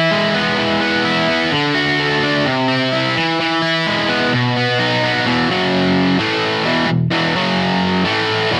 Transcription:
distorted electric guitar
Already playing: E3 E4
0.11 G#3
0.34 B3
0.58 E3
0.81 B3
1.05 E4
1.28 B3
1.52 D3
1.74 F#4
2.00 A3
2.23 D4
2.45 C3
2.68 C4
2.92 E4
3.16 E3
3.40 E3
3.62 E4
3.87 G#3
4.09 B3
4.33 B2
4.57 B3
4.79 D#4
5.03 B3
5.26 E2 B2 E3
5.50 F#2 C#3 F#3
6.19 A2 E3 A3
6.65 E2 B2 E3
6.87 E2 B2
7.11 E2 B2 E3
7.35 F#2 C#3 F#3
8.04 A2 E3 A3
8.52 E2 B2 E3

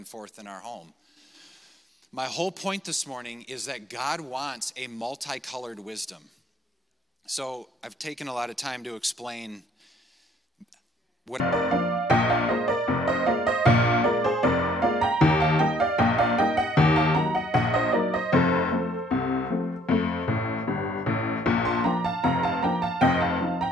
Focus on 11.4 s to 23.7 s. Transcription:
honky-tonk piano
Already playing: F1 F2 D5 F5
11.52 A#4 D5
11.71 F3 A#3 D4 D5 F5
12.10 A#1 A#2 D#5 G5
12.30 D5 F5
12.49 G#3 A#3 F4 C5 D#5
12.68 A#4 D5
12.88 F1 F2
13.08 C5 D#5
13.26 G#3 A#3 F4 D5 F5
13.47 C5 D#5
13.65 A#1 A#2 D5 F5
14.04 G#3 A#3 F4 A#4 D5
14.24 G#4 C5
14.43 F1 F2 A#4 D5
14.82 G#3 A#3 F4 D5 F5
15.01 G5 A#5
15.21 D#2 D#3
15.40 F5 A5
15.59 G3 A#3 D#4 D#5 G5
15.80 D5 F5
15.98 A#1 A#2 D#5 G5
16.18 D5 F5
16.38 G3 A#3 D#4 D#5 G5
16.57 D#5 F#5
16.77 D#2 D#3
16.96 F5 A5
17.15 F#3 A#3 D#4 F#5 A#5
17.35 D#5 F#5
17.54 A#1 A#2 D#5 F#5
17.74 C5 D#5
17.93 F#3 A#3 D#4 A#4 D5
18.14 C5 D#5
18.32 F1 F2 A4 C5
18.72 F3 A3 C4
19.11 C2 C3
19.50 F3 A3 C4
19.89 F2 A3
20.28 A1 A2
20.67 G1 G2
21.06 A1 A2
21.46 A#1 A#2
21.65 A5 C6
21.84 F3 A#3 D4 G5 A#5
22.04 F5 A5
22.24 F1 F2 F5 A#5
22.43 F5 A5
22.63 F3 A#3 D4 G5 A#5
22.82 F5 A5
23.01 F1 F2 D#5 G5
23.21 F5 A5
23.41 F3 C4 D#4
23.61 G5 A#5

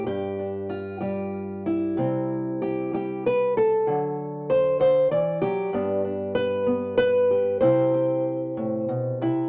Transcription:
steel-string acoustic guitar
0.06 G2 G4
0.39 D4
0.69 F4
1.01 G3 G4
1.66 E4
1.97 C3 G3 C4
2.62 G4
2.93 G3 G4
3.26 B4
3.57 A4
3.87 D3 F#3
4.50 C5
4.80 D3 C5
5.11 E3 D5
5.42 F#3 G4
5.73 G2 B3 D4
6.05 D4
6.35 B4
6.66 B3
6.98 B4
7.31 G4
7.61 C3 E4 G4 C5
7.94 G4
8.57 A2
8.89 B2
9.21 C3 E4

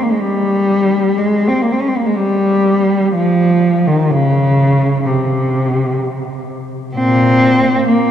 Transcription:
cello
0.03 A#3
0.11 G#3
0.20 G3
1.18 G#3
1.48 C4
1.62 A#3
1.72 C4
1.81 C#4
1.88 C4
1.97 A#3
2.06 G#3
2.16 G3
3.14 F3
3.87 D#3
4.11 C#3
5.06 C3
6.95 A#2 C4
7.89 A#3

